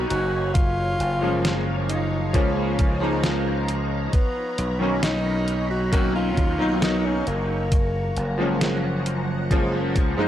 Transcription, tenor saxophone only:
0.09 0.52 F#4 loud
0.54 1.58 F4 loud
1.89 2.36 D#4 medium
2.34 3.69 C#4 medium
4.13 4.77 B3 loud
4.81 5.02 C#4 medium
5.03 5.66 D#4 loud
5.71 5.91 F#4 loud
5.93 6.14 F#4 loud
6.15 6.78 F4 loud
6.83 7.07 D#4 loud
7.05 7.29 C#4 medium
7.27 9.06 A#3 loud

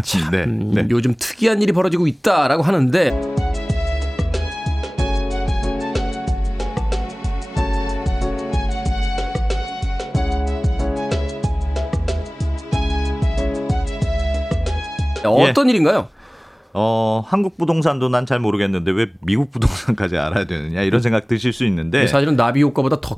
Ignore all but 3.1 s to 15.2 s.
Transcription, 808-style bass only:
3.37 3.51 C#2 medium
3.70 4.09 C#2 loud
4.19 4.45 D#2 medium
4.66 4.80 C#2 medium
4.99 5.49 F#1 loud
5.48 5.74 E1 medium
5.95 6.09 F#1 medium
6.28 6.67 F#1 loud
6.77 7.03 G#1 medium
7.24 7.38 F#1 medium
7.57 7.96 F#1 loud
8.06 8.32 E1 medium
8.54 8.67 F#1 loud
8.86 9.25 F#1 loud
9.35 9.61 G#1 loud
9.83 9.96 F#1 medium
10.15 10.54 C#2 loud
10.64 10.90 B1 medium
11.12 11.25 C#2 medium
11.44 11.83 C#2 loud
11.93 12.19 D#2 medium
12.41 12.54 C#2 loud
12.73 13.12 C#2 loud
13.22 13.48 B1 medium
13.70 13.83 C#2 medium
14.02 14.41 C#2 loud
14.51 14.77 D#2 medium
14.99 15.12 C#2 medium

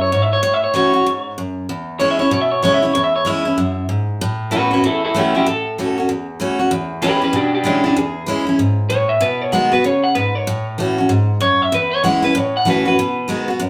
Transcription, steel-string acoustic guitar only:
0.00 0.10 F#2 medium
0.12 0.42 G#2 medium
0.43 1.03 A2 medium
0.74 0.93 E3 medium
0.74 0.93 A3 medium
0.74 0.94 C#4 medium
0.74 0.92 F#4 medium
0.93 1.06 C#4 soft
0.93 1.05 F#4 medium
1.06 1.36 G#2 medium
1.38 1.68 F#2 medium
1.69 2.30 E2 medium
2.00 2.19 E3 medium
2.00 2.19 G#3 medium
2.00 2.19 C#4 medium
2.00 2.18 E4 medium
2.19 2.32 C#4 medium
2.19 2.31 E4 medium
2.31 2.92 B2 medium
2.63 2.82 E3 medium
2.63 2.82 G#3 medium
2.63 2.83 C#4 loud
2.63 2.81 E4 medium
2.83 2.95 C#4 soft
2.83 2.94 E4 medium
2.95 3.55 E2 loud
3.25 3.44 E3 medium
3.25 3.45 G#3 medium
3.25 3.45 C#4 medium
3.25 3.44 E4 loud
3.45 3.58 C#4 medium
3.45 3.57 E4 medium
3.58 3.88 F#2 medium
3.89 4.19 G#2 medium
4.21 4.81 A2 loud
4.51 4.70 E3 medium
4.51 4.71 A3 medium
4.51 4.71 C#4 medium
4.51 4.70 F#4 medium
4.71 4.84 C#4 medium
4.71 4.83 F#4 medium
4.84 5.44 E2 medium
5.14 5.33 E3 medium
5.14 5.34 A3 medium
5.14 5.34 C#4 medium
5.14 5.33 F#4 medium
5.35 5.47 C#4 soft
5.35 5.46 F#4 medium
5.46 6.07 A2 medium
5.78 5.97 E3 medium
5.78 5.97 A3 medium
5.78 5.97 C#4 medium
5.78 5.96 F#4 medium
5.98 6.10 C#4 medium
5.98 6.09 F#4 medium
6.09 6.69 E2 medium
6.40 6.58 E3 medium
6.40 6.59 A3 medium
6.40 6.59 C#4 medium
6.40 6.58 F#4 loud
6.59 6.72 C#4 medium
6.59 6.71 F#4 medium
6.71 7.32 E2 loud
7.02 7.21 E3 medium
7.02 7.21 G#3 medium
7.02 7.22 C#4 medium
7.02 7.20 E4 medium
7.22 7.34 C#4 soft
7.22 7.33 E4 medium
7.33 7.94 B2 medium
7.64 7.83 E3 medium
7.64 7.84 G#3 medium
7.64 7.84 C#4 medium
7.64 7.83 E4 medium
7.84 7.97 C#4 medium
7.84 7.96 E4 medium
7.97 8.57 E2 loud
8.26 8.46 E3 medium
8.26 8.47 G#3 medium
8.26 8.47 C#4 medium
8.26 8.45 E4 medium
8.47 8.60 C#4 medium
8.47 8.59 E4 medium
8.59 8.89 G#2 medium
8.90 9.20 A2 medium
9.21 9.82 B2 loud
9.52 9.71 D#3 medium
9.52 9.72 G#3 medium
9.52 9.72 B3 medium
9.52 9.70 F#4 loud
9.72 9.85 B3 medium
9.72 9.84 F#4 medium
9.84 10.15 C#3 medium
10.15 10.46 G#2 medium
10.47 11.08 A2 loud
10.78 10.97 E3 medium
10.78 10.97 A3 medium
10.78 10.98 C#4 medium
10.78 10.97 F#4 medium
10.98 11.11 C#4 medium
10.98 11.10 F#4 medium
11.09 11.40 G#2 medium
11.40 11.71 F#2 medium
11.72 12.33 E2 loud
12.04 12.23 E3 medium
12.04 12.23 G#3 medium
12.04 12.23 C#4 medium
12.04 12.21 E4 loud
12.22 12.36 C#4 medium
12.22 12.35 E4 medium
12.35 12.96 A2 loud
12.65 12.85 E3 medium
12.65 12.85 A3 medium
12.65 12.85 C#4 medium
12.65 12.84 F#4 loud
12.85 12.99 C#4 medium
12.85 12.97 F#4 medium
12.99 13.59 B2 loud
13.28 13.47 D#3 medium
13.28 13.48 G#3 medium
13.28 13.48 B3 medium
13.28 13.47 F#4 medium
13.48 13.61 B3 medium
13.48 13.60 F#4 medium
13.60 13.70 F#2 medium

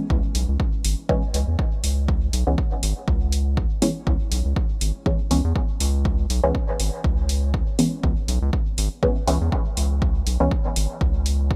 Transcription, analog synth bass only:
0.10 0.21 C#2 loud
0.35 0.46 B1 loud
0.49 0.57 C#2 loud
0.85 0.95 G#1 loud
1.34 1.45 C#2 medium
1.48 1.57 E2 loud
1.84 2.30 C#2 medium
2.33 2.44 B1 loud
2.47 2.56 C#2 loud
2.83 2.94 G#1 loud
3.08 3.66 C#2 medium
4.07 4.18 C#2 loud
4.32 4.42 B1 loud
4.45 4.54 C#2 loud
4.81 4.92 G#1 loud
5.31 5.42 C#2 loud
5.44 5.53 E2 medium
5.80 6.26 C#2 medium
6.30 6.41 B1 medium
6.44 6.52 C#2 loud
6.80 6.90 G#1 loud
7.04 7.62 C#2 medium
8.04 8.14 C#2 loud
8.28 8.39 B1 loud
8.42 8.51 C#2 loud
8.78 8.89 G#1 loud
9.28 9.38 C#2 loud
9.41 9.50 E2 loud
9.77 10.23 C#2 medium
10.27 10.37 B1 loud
10.40 10.49 C#2 loud
10.76 10.87 G#1 loud
11.01 11.55 C#2 medium

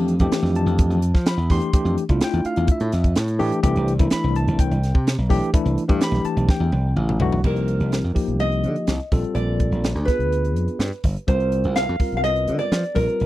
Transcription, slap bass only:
0.00 0.16 F2 medium
0.20 0.30 F2 medium
0.31 muted slap bass stroke soft
0.43 0.64 F2 medium
0.66 0.88 F2 medium
0.90 1.11 F2 medium
1.14 1.35 F3 medium
1.37 1.59 E2 medium
1.73 muted slap bass stroke soft
1.85 1.96 F2 medium
2.09 2.20 C2 medium
2.33 2.44 E2 medium
2.45 muted slap bass stroke soft
2.57 2.67 E2 medium
2.81 2.91 A2 medium
2.93 3.14 F2 loud
3.17 3.38 A2 loud
3.40 3.51 A2 medium
3.63 3.74 C2 loud
3.76 3.97 C2 medium
4.00 4.10 C2 medium
4.12 muted slap bass stroke soft
4.24 4.45 C2 medium
4.48 4.68 C2 medium
4.71 4.92 C2 loud
4.94 5.15 C3 medium
5.18 5.39 B1 medium
5.54 muted slap bass stroke soft
5.65 5.76 C2 medium
5.89 6.00 G2 medium
6.12 6.23 B1 medium
6.37 6.47 B1 medium
6.60 6.71 E2 medium
6.72 6.94 C2 loud
6.96 7.18 A1 medium
7.19 7.41 B1 medium
7.44 7.76 C2 medium
7.80 8.01 C2 medium
8.04 8.15 F2 medium
8.28 8.65 C2 medium
8.64 8.75 D3 medium
8.88 8.99 C2 medium
9.12 9.23 A#1 medium
9.35 9.67 A#1 medium
9.71 9.93 A#1 medium
9.95 10.06 D2 medium
10.19 10.56 D2 medium
10.56 10.67 F2 medium
10.79 10.90 G2 medium
11.04 11.15 G1 medium
11.28 11.60 C2 medium
11.64 11.86 C2 medium
11.89 11.99 F2 medium
12.12 12.49 C2 medium
12.48 12.59 D3 medium
12.72 12.83 F3 medium
12.96 13.07 A#1 medium
13.21 13.25 A#1 medium

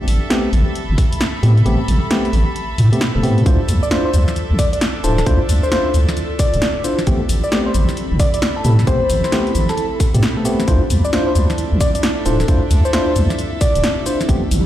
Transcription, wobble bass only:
0.08 0.19 A1 medium
0.53 0.64 A1 medium
0.89 0.96 G1 loud
1.43 1.62 A2 medium
1.66 1.77 A1 medium
1.88 1.99 A1 medium
2.33 2.44 A1 medium
2.78 2.90 A2 loud
3.15 3.22 E1 medium
3.23 3.42 A2 medium
3.46 3.57 D2 medium
3.68 3.80 D2 medium
4.14 4.25 D2 medium
4.51 4.57 C2 loud
5.04 5.23 D1 medium
5.27 5.38 D2 loud
5.49 5.60 D2 medium
5.94 6.05 D2 loud
6.54 6.60 D1 medium
7.07 7.18 A1 medium
7.30 7.41 A1 medium
7.75 7.86 A1 medium
8.11 8.18 G1 medium
8.65 8.84 A2 medium
8.87 8.99 A1 loud
9.10 9.21 A1 medium
9.55 9.66 A1 medium
10.14 10.21 A2 loud
10.68 10.79 D2 loud
10.90 11.01 D2 loud
11.35 11.47 D2 medium
11.72 11.79 C2 loud
12.26 12.45 D1 medium
12.48 12.60 D2 medium
12.71 12.82 D2 loud
13.16 13.27 D2 medium
13.75 13.82 D1 loud
14.29 14.40 A1 loud
14.51 14.63 A1 loud

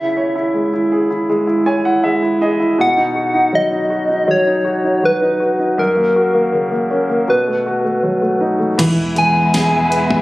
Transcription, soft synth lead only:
0.00 0.51 E5 medium
2.81 3.57 F#5 medium
3.55 4.32 D#5 medium
4.31 5.07 C#5 medium
5.05 5.81 B4 medium
5.79 7.31 A#4 medium
7.30 8.42 B4 medium
9.18 10.22 G#5 loud

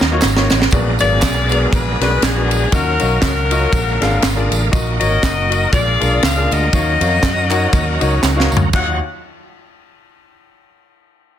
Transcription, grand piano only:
0.11 0.26 A#3 medium
0.11 0.26 D#4 medium
0.11 0.26 F4 medium
0.11 0.26 F#4 medium
0.11 0.26 C#5 loud
0.36 0.60 A#3 medium
0.36 0.60 D#4 medium
0.36 0.60 F4 medium
0.36 0.60 F#4 medium
0.36 0.60 C#5 loud
0.72 1.47 A#2 medium
0.72 0.89 B3 medium
0.72 0.89 F#4 medium
0.72 0.90 G#4 medium
0.72 0.90 A#4 medium
0.72 0.90 D5 medium
1.01 1.29 F#3 medium
1.01 1.29 B3 medium
1.01 1.29 G#4 medium
1.01 1.29 A#4 medium
1.01 1.29 F5 medium
1.51 1.79 F#3 medium
1.51 1.79 B3 medium
1.51 1.79 G#4 medium
1.51 1.79 A#4 medium
1.51 1.80 D5 medium
2.01 2.21 B3 medium
2.01 2.21 F#4 medium
2.01 2.21 G#4 medium
2.01 2.21 A#4 medium
2.01 2.21 D5 medium
2.36 2.60 B3 medium
2.36 2.60 F#4 medium
2.36 2.60 G#4 medium
2.36 2.60 A#4 medium
2.36 2.60 D5 medium
2.71 3.46 D#3 medium
2.71 2.89 C#4 medium
2.71 2.89 F4 medium
2.71 2.89 F#4 medium
2.71 2.90 A#4 medium
2.71 2.90 D#5 medium
3.00 3.28 C#4 medium
3.00 3.29 F#4 medium
3.00 3.29 A#4 medium
3.00 3.29 D#5 medium
3.00 3.29 F5 medium
3.51 3.73 C#4 medium
3.51 3.73 F4 medium
3.51 3.73 F#4 medium
3.51 3.73 A#4 medium
3.51 3.73 D#5 medium
3.74 4.47 A#2 medium
4.01 4.21 D4 medium
4.01 4.21 F4 medium
4.01 4.21 G#4 medium
4.01 4.21 A#4 medium
4.01 4.22 F5 loud
4.36 4.60 D4 medium
4.36 4.60 F4 medium
4.36 4.60 G#4 medium
4.36 4.60 A#4 medium
4.36 4.61 D5 medium
4.71 5.46 A#2 medium
4.71 4.89 F#4 medium
4.71 4.90 A#4 medium
4.71 4.90 D#5 loud
5.00 5.29 F#4 medium
5.00 5.29 A#4 medium
5.00 5.29 C#5 medium
5.50 5.72 F#4 medium
5.50 5.72 A#4 medium
5.50 5.73 D#5 medium
5.73 6.47 A#2 medium
6.00 6.21 D4 medium
6.00 6.21 F4 medium
6.00 6.21 G#4 medium
6.00 6.21 A#4 medium
6.00 6.21 F5 medium
6.36 6.60 D4 medium
6.36 6.60 F4 medium
6.36 6.60 G#4 medium
6.36 6.61 A#4 medium
6.36 6.60 D5 medium
6.72 7.47 D#3 medium
6.72 6.90 D#4 medium
6.72 6.90 F#4 medium
6.72 6.90 A#4 medium
6.72 6.90 C#5 medium
6.72 6.91 F5 medium
7.00 7.29 D#4 medium
7.00 7.29 F#4 medium
7.00 7.29 A#4 medium
7.00 7.29 C#5 medium
7.00 7.30 F5 medium
7.50 7.79 D#4 medium
7.50 7.80 F#4 medium
7.50 7.79 A#4 medium
7.50 7.80 C#5 medium
7.50 7.80 F#5 loud
8.00 8.21 D#4 medium
8.00 8.21 F#4 medium
8.00 8.21 A#4 medium
8.00 8.22 C#5 medium
8.00 8.22 D#5 medium
8.36 8.60 D#4 medium
8.36 8.60 F#4 medium
8.36 8.60 A#4 medium
8.36 8.61 C#5 medium
8.36 8.61 F5 medium
8.74 9.00 D#2 medium
8.74 9.00 D#4 medium
8.74 9.00 F#4 medium
8.74 9.00 C#5 medium
8.74 9.00 F5 medium

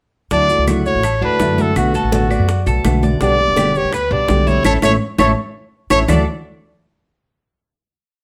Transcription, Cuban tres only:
0.31 0.66 D4 medium
0.68 1.03 F#4 medium
1.04 1.21 A4 medium
1.22 1.57 D4 medium
1.58 1.93 F#4 medium
1.95 2.30 A4 medium
2.30 2.65 D5 medium
2.67 3.02 A4 medium
3.03 3.20 D5 medium
3.21 3.56 D4 medium
3.57 3.92 G4 medium
3.94 4.11 B4 medium
4.11 4.46 D4 medium
4.47 4.64 E4 medium
4.65 4.77 E4 medium
4.65 4.77 A4 medium
4.65 4.77 C#5 medium
4.82 4.94 E4 medium
4.82 4.94 A4 medium
4.82 4.94 C#5 loud
5.19 5.31 E4 medium
5.19 5.31 A4 medium
5.19 5.31 C#5 medium
5.91 6.02 E4 medium
5.91 6.02 A4 medium
5.91 6.02 C#5 loud
6.08 6.25 D4 medium
6.08 6.26 A4 medium
6.08 6.26 D5 medium

